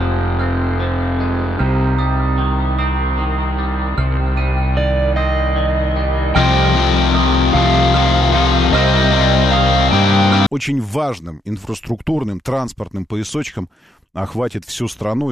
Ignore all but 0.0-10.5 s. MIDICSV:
0, 0, Header, 1, 7, 480
1, 0, Start_track
1, 0, Key_signature, -3, "minor"
1, 0, Tempo, 793651
1, 965, Time_signature, 6, 3, 24, 8
1, 6329, End_track
2, 0, Start_track
2, 0, Title_t, "Glockenspiel"
2, 0, Program_c, 0, 9
2, 0, Note_on_c, 0, 89, 58
2, 232, Note_off_c, 0, 89, 0
2, 239, Note_on_c, 0, 89, 57
2, 722, Note_off_c, 0, 89, 0
2, 963, Note_on_c, 0, 89, 69
2, 1200, Note_on_c, 0, 87, 66
2, 1204, Note_off_c, 0, 89, 0
2, 1677, Note_off_c, 0, 87, 0
2, 1685, Note_on_c, 0, 87, 67
2, 2166, Note_off_c, 0, 87, 0
2, 2405, Note_on_c, 0, 89, 71
2, 2645, Note_on_c, 0, 99, 65
2, 2646, Note_off_c, 0, 89, 0
2, 3126, Note_off_c, 0, 99, 0
2, 3126, Note_on_c, 0, 87, 68
2, 3606, Note_off_c, 0, 87, 0
2, 3845, Note_on_c, 0, 89, 100
2, 4322, Note_on_c, 0, 87, 82
2, 4325, Note_off_c, 0, 89, 0
2, 4803, Note_on_c, 0, 89, 81
2, 4804, Note_off_c, 0, 87, 0
2, 5281, Note_off_c, 0, 89, 0
2, 5288, Note_on_c, 0, 89, 100
2, 5766, Note_off_c, 0, 89, 0
2, 5766, Note_on_c, 0, 87, 82
2, 6243, Note_on_c, 0, 89, 92
2, 6245, Note_off_c, 0, 87, 0
2, 6329, Note_off_c, 0, 89, 0
2, 6329, End_track
3, 0, Start_track
3, 0, Title_t, "Electric slide guitar"
3, 0, Program_c, 1, 29
3, 2885, Note_on_c, 1, 74, 61
3, 3118, Note_off_c, 1, 74, 0
3, 3121, Note_on_c, 1, 75, 58
3, 3837, Note_off_c, 1, 75, 0
3, 3839, Note_on_c, 1, 79, 91
3, 4555, Note_off_c, 1, 79, 0
3, 4558, Note_on_c, 1, 77, 93
3, 5276, Note_off_c, 1, 77, 0
3, 5278, Note_on_c, 1, 75, 101
3, 5750, Note_off_c, 1, 75, 0
3, 5753, Note_on_c, 1, 77, 93
3, 5991, Note_off_c, 1, 77, 0
3, 5994, Note_on_c, 1, 79, 96
3, 6329, Note_off_c, 1, 79, 0
3, 6329, End_track
4, 0, Start_track
4, 0, Title_t, "Pedal steel guitar"
4, 0, Program_c, 2, 26
4, 0, Note_on_c, 2, 65, 48
4, 0, Note_on_c, 2, 68, 42
4, 0, Note_on_c, 2, 72, 46
4, 0, Note_on_c, 2, 79, 49
4, 943, Note_off_c, 2, 68, 0
4, 953, Note_off_c, 2, 72, 0
4, 954, Note_off_c, 2, 65, 0
4, 962, Note_on_c, 2, 67, 41
4, 964, Note_on_c, 2, 63, 47
4, 970, Note_on_c, 2, 72, 48
4, 2392, Note_off_c, 2, 72, 0
4, 2415, Note_on_c, 2, 72, 43
4, 3822, Note_off_c, 2, 63, 0
4, 3822, Note_off_c, 2, 67, 0
4, 3826, Note_off_c, 2, 79, 0
4, 3836, Note_off_c, 2, 72, 0
4, 3846, Note_on_c, 2, 69, 57
4, 3847, Note_on_c, 2, 65, 69
4, 3849, Note_on_c, 2, 75, 73
4, 5271, Note_off_c, 2, 65, 0
4, 5271, Note_off_c, 2, 69, 0
4, 5272, Note_off_c, 2, 75, 0
4, 5278, Note_on_c, 2, 67, 59
4, 5280, Note_on_c, 2, 60, 72
4, 5281, Note_on_c, 2, 75, 80
4, 5283, Note_on_c, 2, 70, 57
4, 6329, Note_off_c, 2, 60, 0
4, 6329, Note_off_c, 2, 67, 0
4, 6329, Note_off_c, 2, 70, 0
4, 6329, Note_off_c, 2, 75, 0
4, 6329, End_track
5, 0, Start_track
5, 0, Title_t, "Clean electric guitar"
5, 0, Program_c, 3, 27
5, 0, Note_on_c, 3, 41, 57
5, 0, Note_on_c, 3, 56, 54
5, 1, Note_on_c, 3, 53, 59
5, 245, Note_on_c, 3, 60, 54
5, 477, Note_off_c, 3, 53, 0
5, 484, Note_on_c, 3, 53, 55
5, 720, Note_off_c, 3, 56, 0
5, 724, Note_off_c, 3, 41, 0
5, 727, Note_on_c, 3, 56, 55
5, 965, Note_off_c, 3, 53, 0
5, 966, Note_off_c, 3, 56, 0
5, 966, Note_on_c, 3, 48, 58
5, 1202, Note_on_c, 3, 55, 52
5, 1439, Note_on_c, 3, 51, 57
5, 1683, Note_off_c, 3, 60, 0
5, 1685, Note_on_c, 3, 60, 63
5, 1916, Note_off_c, 3, 51, 0
5, 1923, Note_on_c, 3, 51, 56
5, 2161, Note_off_c, 3, 55, 0
5, 2168, Note_on_c, 3, 55, 51
5, 2406, Note_off_c, 3, 48, 0
5, 2408, Note_on_c, 3, 48, 62
5, 2636, Note_off_c, 3, 55, 0
5, 2644, Note_on_c, 3, 55, 54
5, 2876, Note_off_c, 3, 51, 0
5, 2883, Note_on_c, 3, 51, 58
5, 2886, Note_off_c, 3, 60, 0
5, 3123, Note_on_c, 3, 60, 61
5, 3355, Note_off_c, 3, 51, 0
5, 3363, Note_on_c, 3, 51, 60
5, 3599, Note_off_c, 3, 55, 0
5, 3606, Note_on_c, 3, 55, 57
5, 3607, Note_off_c, 3, 48, 0
5, 3844, Note_off_c, 3, 51, 0
5, 3844, Note_on_c, 3, 48, 84
5, 3845, Note_off_c, 3, 60, 0
5, 3846, Note_off_c, 3, 55, 0
5, 4324, Note_on_c, 3, 51, 72
5, 4565, Note_on_c, 3, 57, 89
5, 4798, Note_off_c, 3, 51, 0
5, 4805, Note_on_c, 3, 51, 85
5, 5038, Note_on_c, 3, 63, 78
5, 5277, Note_off_c, 3, 48, 0
5, 5279, Note_on_c, 3, 48, 89
5, 5285, Note_off_c, 3, 51, 0
5, 5285, Note_off_c, 3, 57, 0
5, 5761, Note_on_c, 3, 51, 80
5, 6002, Note_on_c, 3, 58, 88
5, 6240, Note_off_c, 3, 51, 0
5, 6248, Note_on_c, 3, 51, 78
5, 6329, Note_off_c, 3, 48, 0
5, 6329, Note_off_c, 3, 51, 0
5, 6329, Note_off_c, 3, 58, 0
5, 6329, Note_off_c, 3, 63, 0
5, 6329, End_track
6, 0, Start_track
6, 0, Title_t, "Distorted electric guitar"
6, 0, Program_c, 4, 30
6, 3847, Note_on_c, 4, 41, 93
6, 3849, Note_on_c, 4, 48, 113
6, 3854, Note_on_c, 4, 53, 102
6, 4076, Note_off_c, 4, 41, 0
6, 4083, Note_on_c, 4, 41, 93
6, 4084, Note_off_c, 4, 53, 0
6, 4087, Note_off_c, 4, 48, 0
6, 4089, Note_on_c, 4, 48, 102
6, 4091, Note_on_c, 4, 53, 105
6, 4559, Note_off_c, 4, 41, 0
6, 4566, Note_off_c, 4, 53, 0
6, 4566, Note_on_c, 4, 41, 101
6, 4567, Note_off_c, 4, 48, 0
6, 4570, Note_on_c, 4, 48, 111
6, 4574, Note_on_c, 4, 53, 124
6, 4794, Note_off_c, 4, 41, 0
6, 4802, Note_on_c, 4, 41, 79
6, 4803, Note_off_c, 4, 53, 0
6, 4807, Note_off_c, 4, 48, 0
6, 4809, Note_on_c, 4, 48, 83
6, 4810, Note_on_c, 4, 53, 94
6, 5039, Note_off_c, 4, 41, 0
6, 5046, Note_off_c, 4, 53, 0
6, 5046, Note_on_c, 4, 41, 93
6, 5048, Note_off_c, 4, 48, 0
6, 5051, Note_on_c, 4, 48, 98
6, 5054, Note_on_c, 4, 53, 99
6, 5271, Note_off_c, 4, 41, 0
6, 5275, Note_off_c, 4, 53, 0
6, 5279, Note_off_c, 4, 48, 0
6, 5281, Note_on_c, 4, 48, 99
6, 5287, Note_on_c, 4, 55, 113
6, 5288, Note_on_c, 4, 60, 113
6, 5519, Note_off_c, 4, 48, 0
6, 5521, Note_off_c, 4, 55, 0
6, 5522, Note_on_c, 4, 48, 102
6, 5524, Note_on_c, 4, 55, 102
6, 5526, Note_off_c, 4, 60, 0
6, 5528, Note_on_c, 4, 60, 98
6, 6000, Note_off_c, 4, 48, 0
6, 6003, Note_off_c, 4, 55, 0
6, 6003, Note_on_c, 4, 48, 112
6, 6005, Note_on_c, 4, 55, 117
6, 6006, Note_off_c, 4, 60, 0
6, 6009, Note_on_c, 4, 60, 110
6, 6240, Note_off_c, 4, 48, 0
6, 6243, Note_on_c, 4, 48, 91
6, 6247, Note_off_c, 4, 55, 0
6, 6248, Note_off_c, 4, 60, 0
6, 6249, Note_on_c, 4, 55, 96
6, 6250, Note_on_c, 4, 60, 97
6, 6329, Note_off_c, 4, 48, 0
6, 6329, Note_off_c, 4, 55, 0
6, 6329, Note_off_c, 4, 60, 0
6, 6329, End_track
7, 0, Start_track
7, 0, Title_t, "Fingered electric bass"
7, 0, Program_c, 5, 33
7, 0, Note_on_c, 5, 29, 62
7, 940, Note_off_c, 5, 29, 0
7, 968, Note_on_c, 5, 36, 72
7, 2384, Note_off_c, 5, 36, 0
7, 2405, Note_on_c, 5, 36, 74
7, 3821, Note_off_c, 5, 36, 0
7, 3846, Note_on_c, 5, 36, 98
7, 4541, Note_off_c, 5, 36, 0
7, 4563, Note_on_c, 5, 36, 96
7, 5260, Note_off_c, 5, 36, 0
7, 5279, Note_on_c, 5, 36, 108
7, 5977, Note_off_c, 5, 36, 0
7, 6004, Note_on_c, 5, 43, 103
7, 6329, Note_off_c, 5, 43, 0
7, 6329, End_track
0, 0, End_of_file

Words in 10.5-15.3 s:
очень важным инфраструктурным, транспортным поясочком, охватит всю страну,